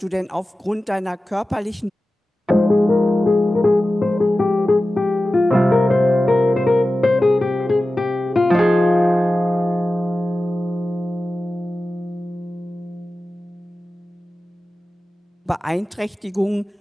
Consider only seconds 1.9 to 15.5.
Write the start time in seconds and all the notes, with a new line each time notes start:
2.49 F3 D#4 C5
2.53 G#3
2.70 G#4
2.89 A#4
3.26 G#4
3.55 A#4
3.64 G#4
4.02 C5
4.20 G#4
4.39 G4
4.68 G#4
4.96 G4
5.34 F4
5.50 C3 G3 C5
5.55 F4
5.72 A#4
5.90 C5
6.28 A#4
6.56 C5
6.66 A#4
7.03 C5
7.22 G#4
7.41 G4
7.69 G#4
7.97 G4
8.36 F4
8.50 F3
8.54 D#4 F4
8.59 G#4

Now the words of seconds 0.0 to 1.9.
du denn aufgrund deiner körperlichen